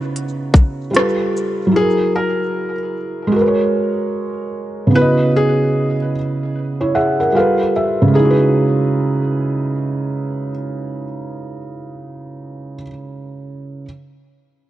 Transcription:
Already playing: C#3 B3 D#4 E4 F#4
0.16 closed hi-hat
0.54 kick, closed hi-hat, shaker
0.91 G3 F4, closed hi-hat
0.96 A4 B4, cross-stick
1.37 shaker
1.67 F#3
1.71 E4
1.76 G#4
1.81 A#4
2.16 A#4
3.27 G#3
3.32 F#4
3.36 A#4
3.41 B4
3.48 C#5
4.87 C#3 B3
4.94 E4 F#4 B4
5.01 D#5
5.36 G#4
6.81 E4 C#5
6.95 G#4 E5 F#5
7.20 A#4 F#5
7.32 G3 F4 F5
7.37 A4 B4
7.76 E5
8.02 C#3
8.08 G#3
8.14 D#4 G#4
8.19 E4
8.25 F#4
8.30 B4

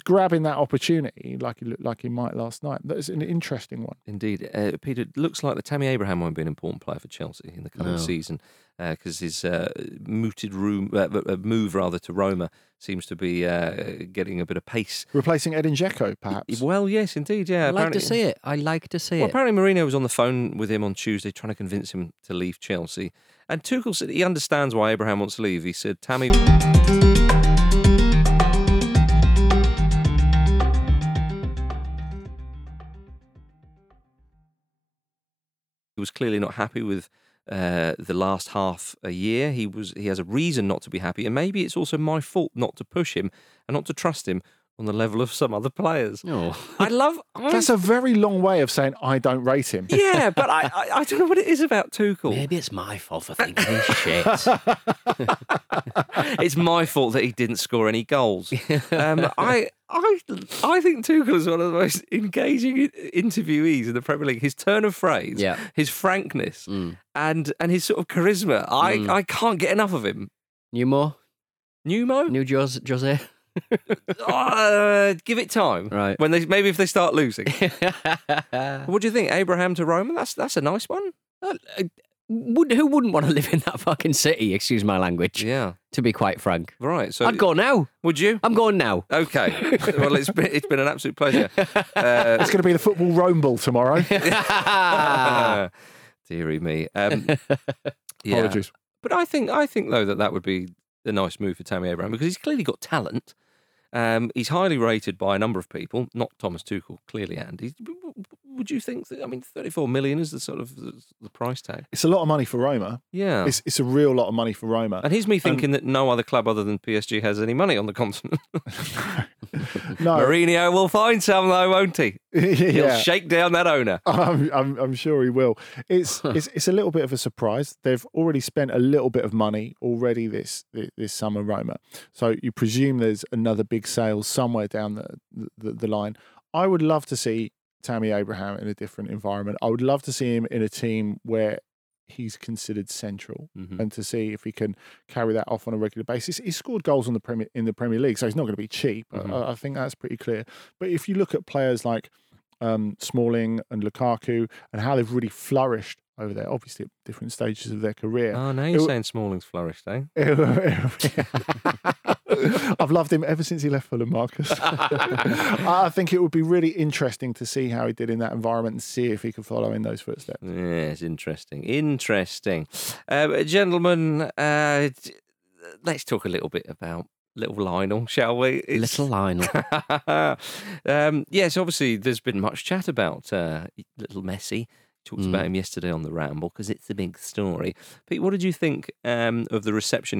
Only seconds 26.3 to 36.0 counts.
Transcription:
26.33 A#3, open hi-hat, shaker
26.47 D#1 D#3, kick
26.60 D#3, open hi-hat, shaker
26.74 F3, kick, open hi-hat, shaker
26.84 G3, open hi-hat
26.88 shaker
26.93 open hi-hat
27.01 G3, kick
27.15 D#1 A#3, open hi-hat, shaker
27.29 D#3, snare, open hi-hat, shaker
27.43 D#3, shaker
27.57 F3, open hi-hat
27.71 G3, open hi-hat, shaker
27.84 D#1 G3, kick, open hi-hat, shaker
27.98 A#3, open hi-hat, shaker
28.12 D#3
28.25 D#3, snare, open hi-hat, shaker
28.40 F3, snare, shaker
28.53 G3, open hi-hat, shaker
28.67 D#1 G3, kick, open hi-hat
28.81 A#3, open hi-hat, shaker
28.95 D#3, kick, open hi-hat, shaker
29.08 A#1 D#3, shaker
29.22 F3, kick
29.36 G3, open hi-hat, shaker
29.50 G3, snare, open hi-hat, shaker
29.64 A#3, shaker
29.77 G1 D#3, open hi-hat
29.91 D#3, open hi-hat, shaker
30.05 C2 D3, kick, open hi-hat, shaker
30.18 D#3, open hi-hat, shaker
30.33 D#3
30.46 G3, open hi-hat, shaker
30.60 C3, snare, shaker
30.74 C3, open hi-hat, shaker
30.87 C2 D3, kick
31.01 D#3, open hi-hat, shaker
31.15 D#3, kick, open hi-hat, shaker
31.29 G3, shaker
31.43 C3, kick
31.56 C2 C3, open hi-hat, shaker
31.70 D3, snare, open hi-hat, shaker
31.84 D#3, shaker
31.97 D#3, open hi-hat
32.02 open hi-hat
32.07 open hi-hat
32.11 G3, open hi-hat, shaker
32.16 open hi-hat
32.20 open hi-hat
32.25 C2 C3, kick, open hi-hat, shaker
32.38 C3, open hi-hat, shaker
32.53 D3
32.66 D#3, snare, open hi-hat, shaker
32.80 D#3, snare, shaker
32.94 G3, open hi-hat, shaker
33.06 C2 C3, kick, open hi-hat
33.21 C3, open hi-hat, shaker
33.35 D3, kick, open hi-hat, shaker
33.49 D#3, shaker
33.62 D#3, kick
33.76 G3, open hi-hat, shaker
33.90 G1 C3, snare, open hi-hat
34.04 C3
34.18 A#1 D3, open hi-hat
34.20 open hi-hat
34.23 open hi-hat
34.25 open hi-hat
34.27 open hi-hat
34.29 G1 D#3, open hi-hat, shaker

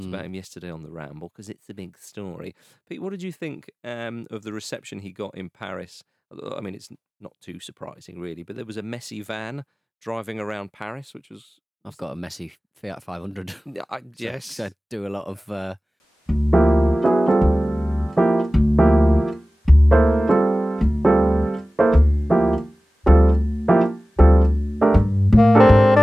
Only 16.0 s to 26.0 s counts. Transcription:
16.29 D2
16.53 F3 A#3 E4 G4
17.04 F#3 B3 E4 G#4
17.27 G3 C4 F4 A4
17.41 D2
18.17 F3 A#3 E4 G4
18.54 D2
18.78 F3 A#3 E4 G4
19.68 D2
19.91 A#3 E4 A4 C5
20.29 G3 C4 F4 A4
20.81 D2
21.05 G3 C4 F4 A4
21.79 A#3 E4 A4 C5
21.93 D2
22.30 F3 A#3 E4 G4
23.06 D2 G3 C4 F4 A4
23.68 F3 A#3 E4 G4
24.19 D2 G3 C4 F4 A4
24.81 A3 D4 G4 A#4
24.94 G2
25.33 A2
25.37 A#3
25.55 D4 G4 A4 A#4
25.60 C4
25.69 G#2
25.96 D4

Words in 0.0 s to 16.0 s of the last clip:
Mm. about him yesterday on the Ramble because it's a big story. Pete, what did you think um, of the reception he got in Paris? I mean, it's not too surprising, really, but there was a messy van driving around Paris, which was I've got a messy Fiat 500. I, yes. So I do a lot of uh,